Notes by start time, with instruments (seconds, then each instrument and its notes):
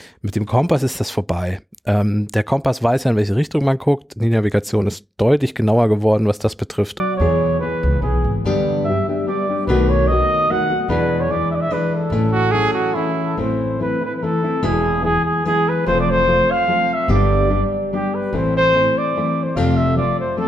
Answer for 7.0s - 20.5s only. Already playing: nylon-string guitar F#3 B3 D4 F#4, trumpet D5
7.17 upright bass E2, nylon-string guitar E2 B2 E3 B3, trumpet C#5
7.21 nylon-string guitar E4 G#4
7.60 nylon-string guitar E3 B3 E4 G#4, trumpet B4
7.83 upright bass C#2
8.02 upright bass B1, nylon-string guitar E3 B3 E4 G#4, trumpet G#4
8.24 upright bass G#1
8.45 upright bass G2, nylon-string guitar G2 D3 G3 B3 D4 G4
8.85 nylon-string guitar G3 B3 D4, trumpet E5
8.90 nylon-string guitar G4
9.09 nylon-string guitar G3 B3 D4 G4, trumpet E5
9.27 nylon-string guitar G3 B3 D4 G4, trumpet D5
9.49 nylon-string guitar G3 B3 D4 G4
9.67 upright bass B1, nylon-string guitar B2 D#3 A3 B3 F#4, trumpet B4
9.90 trumpet C#5
10.08 nylon-string guitar D#3 A3 B3, trumpet D#5
10.12 nylon-string guitar F#4
10.50 nylon-string guitar D#3 A3 B3 F#4, trumpet F#5
10.70 nylon-string guitar A3 B3 F#4
10.88 upright bass E2, nylon-string guitar E2 B2 E3 G#3 D4 E4, trumpet B4
11.20 trumpet C#5
11.30 nylon-string guitar E3 G#3 D4 E4, trumpet D5
11.51 trumpet E5
11.55 trumpet D5
11.61 trumpet E5
11.70 nylon-string guitar E3 G#3 D4 E4, trumpet B4
11.96 trumpet A4
12.10 upright bass A1, nylon-string guitar A2 E3 A3 C#4 E4
12.32 trumpet F#4
12.51 nylon-string guitar E3 A3 C#4 E4, trumpet G#4
12.73 trumpet F#4
12.95 nylon-string guitar E3 A3 C#4 E4, trumpet E4
13.22 trumpet A4
13.37 upright bass A1, nylon-string guitar A2 E3 A3 C4 E4, trumpet C5
13.79 nylon-string guitar E3 A3 C4 E4, trumpet B4
14.01 nylon-string guitar A3 C4 E4
14.06 trumpet B4
14.16 trumpet B4
14.22 nylon-string guitar E3 A3 C4 E4, trumpet A4
14.44 nylon-string guitar A3 C4 E4
14.63 upright bass E1, nylon-string guitar E2 B2 E3 G#3 B3 E4, trumpet G#4
15.03 nylon-string guitar E3 G#3 B3 E4, trumpet G#4
15.26 trumpet G#4
15.45 nylon-string guitar E3 G#3 B3 E4, trumpet G#4
15.69 trumpet B4
15.86 upright bass F1, nylon-string guitar F2 C3 F3 A3 C4 F4, trumpet C5
16.01 trumpet D5
16.11 trumpet C5
16.27 nylon-string guitar F3 A3 C4 F4
16.51 trumpet F5
16.67 nylon-string guitar F3 A3 C4 F4
16.94 trumpet E5
17.08 upright bass G1, nylon-string guitar G2 D3 G3 B3 D4 G4, trumpet D5
17.49 nylon-string guitar G3 B3 D4 G4
17.93 nylon-string guitar G3 B3 D4 G4, trumpet G4
18.15 trumpet B4
18.33 upright bass A1, nylon-string guitar A2 E3 A3 C4 E4
18.37 trumpet C5
18.57 trumpet C5
18.75 nylon-string guitar E3 A3 C4 E4
18.98 trumpet D5
19.16 nylon-string guitar E3 A3 C4 E4
19.43 trumpet C5
19.56 upright bass F1, nylon-string guitar F2 C3 F3 A3 C4 F4, trumpet F5
19.77 trumpet E5
19.97 nylon-string guitar F3 A3 C4 F4, trumpet D5
20.20 trumpet C5
20.37 nylon-string guitar F3 A3 C4 F4, trumpet A4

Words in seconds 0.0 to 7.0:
Mit dem Kompass ist das vorbei. Ähm, der Kompass weiß ja, in welche Richtung man guckt. Die Navigation ist deutlich genauer geworden, was das betrifft.